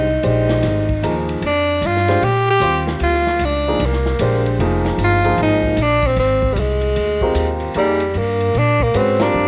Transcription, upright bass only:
Already playing: C2
0.23 A#1
0.63 G#1
1.03 D#2
1.42 F2
1.82 G2
2.21 A#2
2.60 D#2
3.00 D2
3.39 C#2
3.80 C2
4.19 A#1
4.59 F1
4.98 G1
5.38 G#1
5.77 A#1
6.17 G#1
6.56 C2
6.96 D2
7.35 D#2
7.75 F2
8.15 G2
8.54 A#2
8.94 G#2
9.34 G2

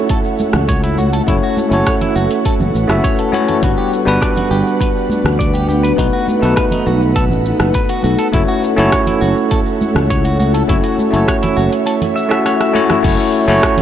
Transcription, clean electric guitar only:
0.10 A4
0.69 C#5
0.84 E4
0.98 F#4
1.13 A4
1.28 E4
1.43 F#4
1.73 A4
1.87 C#5
2.01 E4
2.16 F#4
2.46 A4
3.04 C#5
3.19 A4
3.33 F#4
3.48 A4
3.63 F#4
3.78 G4
4.07 B4
4.22 D5
4.36 F#4
4.51 G4
4.81 B4
5.39 D5
5.54 G4
5.69 G4
5.83 B4
5.98 D#4
6.13 F#4
6.42 A4
6.56 B4
6.72 D#4
6.87 F#4
7.16 A4
7.75 B4
7.89 F#4
8.04 F#4
8.19 A4
8.34 E4
8.48 F#4
8.78 A4
8.93 C#5
9.07 E4
9.21 F#4
9.51 A4
10.10 C#5
10.25 F#4
10.40 F#4
10.54 A4
10.69 E4
10.84 F#4
11.13 A4
11.28 C#5
11.43 E4
11.57 F#4
11.86 A4
12.16 E5
12.30 E5
12.46 C#5
12.61 E5
12.75 C#5
12.90 E4

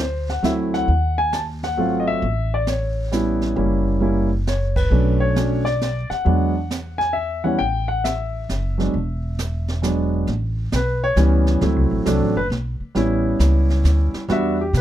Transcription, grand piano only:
0.00 C5
0.30 F#5
0.43 F#3 A3 C4 E4 E5
0.74 F#5
1.18 G#5
1.33 A5
1.64 F#5
1.77 F#3 A3 C4 F4
2.00 D#5
2.08 E5
2.54 D5
2.68 C#5
3.12 G3 B3 C#4 E4
3.56 G3 A#3 C#4 E4
4.00 G3 A#3 C#4 E4
4.48 C#5
4.76 B4
4.90 F#3 A3 C#4 D4
5.20 C#5
5.35 F#3 A3 C#4 D4
5.65 D5
6.10 F#5
6.25 F#3 G#3 B3 D4
6.98 G#5
7.13 E5
7.44 E3 G3 B3 C#4 F#5
7.59 G5
7.88 F#5
8.04 E5
8.78 F#3 G#3 B3 D4
9.82 F#3 G#3 B3 D4
10.76 B4
11.04 C#5
11.17 E3 G3 B3 C#4
11.61 F#3 A3 C4 E4
12.06 F#3 A3 C4 D4 A4
12.37 B4
12.95 G3 B3 C#4 E4
14.29 G3 B3 D4 F#4 E5
14.61 G4
14.77 B4

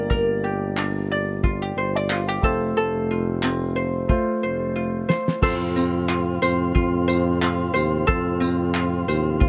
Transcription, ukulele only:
Already playing: A#4 D5
0.10 A#4
0.44 G4
0.78 D4
1.11 D5
1.43 F4
1.62 G4
1.78 C5
1.96 D5
2.11 F4
2.28 G4
2.44 A4
2.77 A4
3.11 F4
3.44 C4
3.76 C5
4.09 F4
4.43 C5
4.76 F4
5.09 C5
5.42 A4 C5
5.76 C4
6.09 F4
6.42 C5
6.75 F4
7.08 C5
7.41 F4
7.74 C5
8.07 A4 C5
8.40 C4
8.74 F4
9.08 C5
9.40 F4

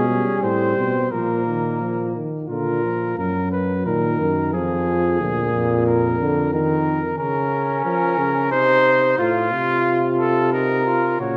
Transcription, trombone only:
0.08 G3
1.12 F3
1.46 D#3
1.81 F3
2.15 D#3
2.50 D3
2.84 F3
3.18 F#3
3.86 D#3
4.53 F3
5.21 A#2
6.19 D3
6.52 D#3
7.18 C#3
7.84 F3
8.17 C#3
8.51 C3
9.18 A2
9.51 C3
11.21 C#3

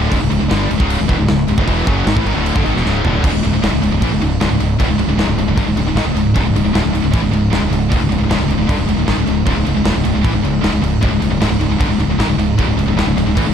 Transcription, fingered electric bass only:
Already playing: D1
0.12 C#1
0.22 C#1
0.32 C#1
0.42 C#1
0.51 G1
0.71 C#1
0.80 C#1
1.01 C#1
1.09 E1
1.20 C#1
1.30 C#1
1.49 C#1
1.57 D1
1.68 E1
1.87 F#1
2.07 G#1
2.16 A1
2.26 G#1
2.37 D1
2.56 G1
2.67 G#1
2.77 E1
2.87 C#1
3.06 D1
3.23 C#1
3.34 C#1
3.44 C#1
3.54 C#1
3.63 D1
3.73 C#1
3.83 C#1
3.92 C#1
4.02 A1
4.12 C#1
4.23 C#1
4.41 C#1
4.50 C#1
4.61 C#1
4.80 D1
4.88 C#1
4.98 C#1
5.07 C#1
5.18 C#1
5.27 C#1
5.38 C#1
5.47 C#1
5.57 G1
5.66 C#1
5.76 C#1
5.85 C#1
5.95 G#1
6.05 C#1
6.14 C#1
6.36 C#1
6.45 C#1
6.55 C#1
6.65 C#1
6.76 D1
6.86 C#1
6.94 C#1
7.05 C#1
7.14 A1
7.23 C#1
7.33 C#1
7.53 C#1
7.62 C#1
7.71 C#1
7.92 D1
8.01 C#1
8.10 C#1
8.20 C#1
8.29 C#1
8.40 C#1
8.48 C#1
8.58 C#1
8.69 G1
8.79 C#1
8.88 C#1
8.98 C#1
9.08 G#1
9.18 C#1
9.28 C#1
9.47 C#1
9.57 C#1
9.66 C#1
9.77 C#1
9.85 D1
9.95 C#1
10.06 C#1
10.16 C#1
10.24 A1
10.34 C#1
10.44 C#1
10.63 C#1
10.73 C#1
10.83 C#1
11.03 D1
11.12 C#1
11.21 C#1
11.30 C#1
11.41 C#1
11.50 C#1
11.60 C#1
11.69 C#1
11.80 G1
11.88 C#1
11.98 C#1
12.08 C#1
12.18 G#1
12.27 C#1
12.37 C#1
12.59 C#1
12.66 C#1
12.77 C#1
12.86 C#1
12.96 D1
13.07 C#1
13.16 C#1
13.27 C#1
13.37 A1
13.47 C#1

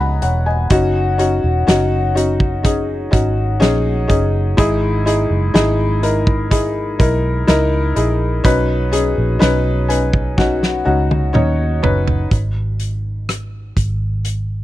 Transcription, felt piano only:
Already playing: B3 D#4 G#4 B4 C#5 D#5 G#5 A#5
0.00 F#5 B5
0.22 C#5 F#5
0.46 D#5 G#5
0.71 C#4 D#4 F#4
1.18 C#4 D#4 F#4
1.67 C#4 D#4 F#4
2.15 C#4 D#4 F#4
2.63 C#4 D#4 G#4
3.11 C#4 D#4 F#4
3.60 C#4 D#4 G#4
4.08 C#4 D#4 G#4
4.57 G#2 D#4 E4 G#4
5.06 D#4 E4 G#4
5.54 D#4 E4 G#4
6.03 D#4 E4 A#4
6.50 D#4 E4 G#4
6.99 D#4 E4 A#4
7.47 D#4 E4 A#4
7.96 D#4 E4 G#4
8.44 B2 C#4 D#4 B4
8.92 C#4 D#4 G#4
9.39 C#4 D#4 B4
9.88 C#4 D#4 B4 G#5
10.37 C#4 D#4 F#4 F#5
10.85 C#4 D#4 F#4 F#5
11.33 C#4 D#4 C#5 D#5
11.82 C#4 D#4 B4 C#5

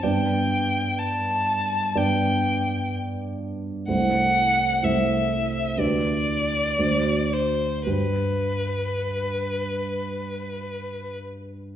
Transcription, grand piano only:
0.03 G2 B3 D4 D5
1.95 G2 B3 D4 D5
3.88 C2 A3 E4 C5
4.82 C2 A3 E4 C5
5.78 D2 D4 G4 B4
6.79 D2 D4 F#4 C5
7.87 G2 D4 G4 B4

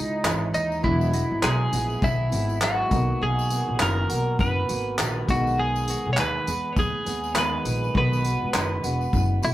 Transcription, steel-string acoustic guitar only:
Already playing: G#3 D#4 E4
0.23 E3 G#3 D#4 E4
0.82 E2 B2 F#3 G#3 B3 E4
1.11 F#3 G#3 B3 E4
1.42 F#3 G#3 B3 E4
1.71 F#3 G#3 B3 E4
2.30 F#3 G#3 B3 E4
2.60 F#3 G#3 B3 E4
2.90 B2 D#3 A#3 B3 F#4
3.50 A#3 B3 F#4
3.79 D#3 A#3 B3 F#4
4.09 A#3 B3 F#4
4.68 A#3 B3 F#4
4.98 D#3 A#3 B3 F#4
5.27 B2 D#3 G#3 B3 G#4
5.87 G#3 B3 G#4
6.16 D#3 G#3 B3 G#4
6.46 G#3 B3 G#4
7.05 G#3 B3 G#4
7.34 D#3 G#3 B3 G#4
7.94 B2 D#3 G#3 B3 F#4
8.24 G#3 B3 F#4
8.54 D#3 G#3 B3 F#4
8.83 G#3 B3 F#4
9.42 G#3 B3 F#4

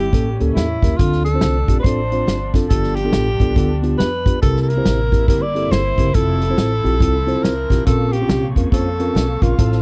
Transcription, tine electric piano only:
0.13 A2 A#3 C#4 G4 A4
0.40 A#3 C#4 G4 A4
0.83 A#3 C#4 G4 A#4
1.00 D3 C4 D4 F4 A4
1.34 C4 D4 F4 C5
1.69 C4 D4 F4 G4
1.85 C4 D4 F4 A4
2.12 C4 D4 F4 C5
2.54 C4 D4 F4 A4
2.71 G2 B3 D4 F4 G4
3.04 B3 D4 F4 A4
3.40 B3 D4 F4 A4
3.56 B3 D4 F4 A4
3.83 B3 D4 F4 G4
4.26 B3 D4 F4 G4
4.42 C3 C4 E4 G4 A#4
4.77 C4 E4 G4 C5
5.12 C4 E4 G4 A#4
5.28 C4 E4 G4 A#4
5.55 C4 E4 G4 A4
5.99 C4 E4 G4 A#4
6.15 C4 E4 F4 A4
6.50 C4 E4 F4 C5
6.84 C4 E4 F4 G4
7.01 C4 E4 F4 A4
7.27 C4 E4 F4 C5
7.70 C4 E4 F4 G4
7.87 A#2 C4 C#4 F4 A#4
8.22 C4 C#4 F4 G4
8.56 C4 C#4 F4 A#4
8.72 C4 C#4 F4 C5
9.00 C4 C#4 F4 A#4
9.42 C4 C#4 F4 A#4
9.59 A2 C4 E4 F4 A4

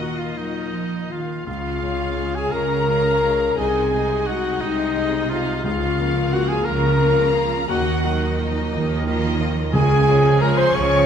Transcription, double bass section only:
1.47 C#2
2.52 C#2
3.57 C2
4.61 C2
5.65 C#2
6.67 C#2
7.70 D#2
8.73 D#2
9.75 C#2
10.75 C#2

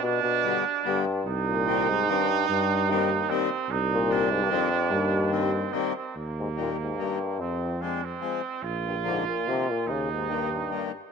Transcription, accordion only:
0.44 D3 G3 B3
0.85 D3 G3 B3
1.67 D#3 G3 C4
2.09 D#3 G3 C4
2.90 D#3 G3 C4
3.29 D#3 G3 C4
4.09 D#3 G3 C4
4.49 D#3 G3 C4
5.31 D#3 G3 C4
5.72 D#3 G3 C4
6.56 D#3 G3 A#3
6.98 D#3 G3 A#3
7.81 F3 G#3 C4
8.21 F3 G#3 C4
9.03 D3 F3 A#3
9.45 D3 F3 A#3
10.29 D#3 G3 A#3
10.70 D#3 G3 A#3

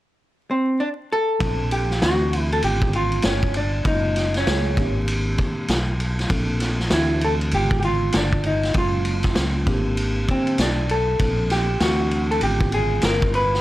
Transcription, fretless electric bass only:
1.41 A#1
2.02 D2
2.63 G#1
3.24 G1
3.85 F#1
4.47 C#2
4.77 G#1
5.69 B1
6.30 A#1
6.92 D2
7.53 G#1
8.14 G1
8.75 F#1
9.37 C#2
9.67 G#1
10.58 B1
11.19 A#1
11.80 D2
12.42 G#1
13.03 G1

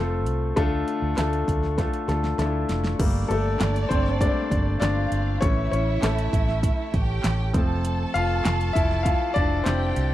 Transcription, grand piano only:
Already playing: A3 C4 F4 A4 C5
0.56 D3 A3 D4 F4 A4
1.17 A3 D4 F4 A4
1.78 A3 D4 F4 A4
2.08 A3 D4 F4 A4
2.39 A3 D4 E4 A4
2.45 F4
2.99 G3 A3 A#3
3.28 A3 A4
3.89 C4 C5
4.21 G3 A3 A#3 D4 D5
4.80 D4 D5
5.41 E3 A3 C#4 C#5
5.72 C#4 C#5
6.03 A3 A4
7.54 F3 A3 C4
8.14 F4 F5
8.73 E4 E5
9.03 F4 F5
9.34 D4 D5
9.64 C5
9.68 C4

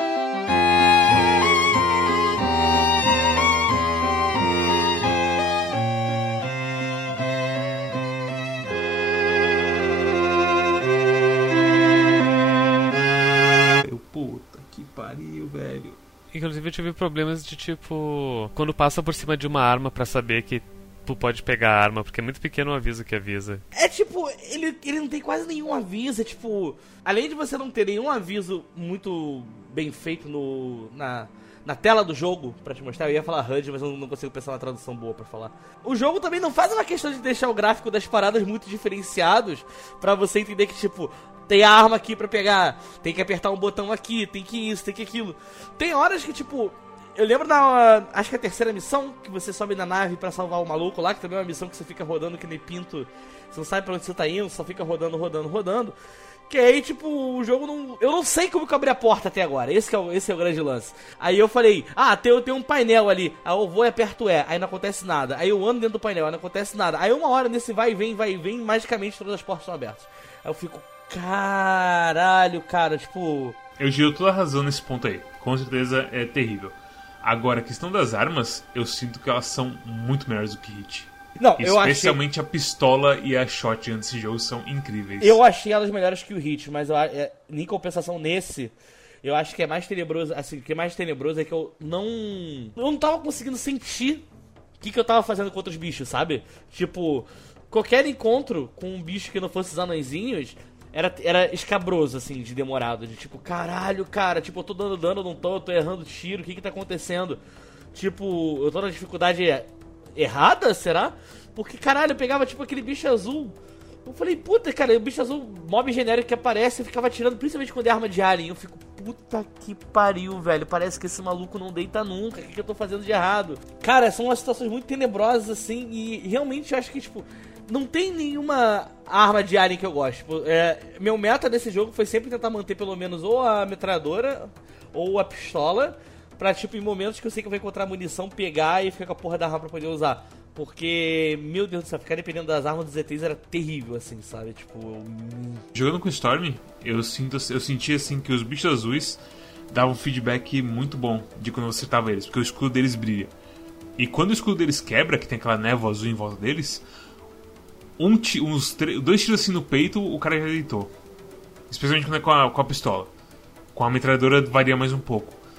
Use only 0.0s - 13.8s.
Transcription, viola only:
0.00 E4
0.16 C4
0.33 G3
0.48 C4
0.79 C4
1.11 C4
1.43 C4
1.75 C4
2.08 C4
2.40 C4
2.73 C4
3.05 C4
3.37 C4
3.70 C4
4.02 C4
4.34 C4
4.68 C4
5.03 C4
5.37 C4
5.73 C#4
6.08 C#4
6.43 C4
6.80 C4
7.18 C4
7.56 C4
7.94 C4
8.31 C4
8.69 G#4
9.78 G4
10.12 F4
10.83 G4
11.52 E4
12.20 C4
12.93 G#4

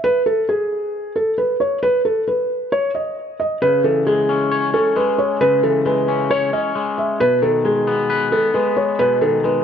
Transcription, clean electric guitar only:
3.62 C#3
3.84 E3
4.07 G#3
4.29 C#4
4.51 C#5
4.74 C#4
4.96 G#3
5.41 C#3
5.63 E3
5.86 G#3
6.08 C#4
6.31 C#5
6.53 C#4
6.75 G#3
7.20 B2
7.42 D#3
7.65 G#3
7.87 B3
8.10 B4
8.32 B3
8.55 G#3
8.99 B2
9.22 D#3
9.44 G#3

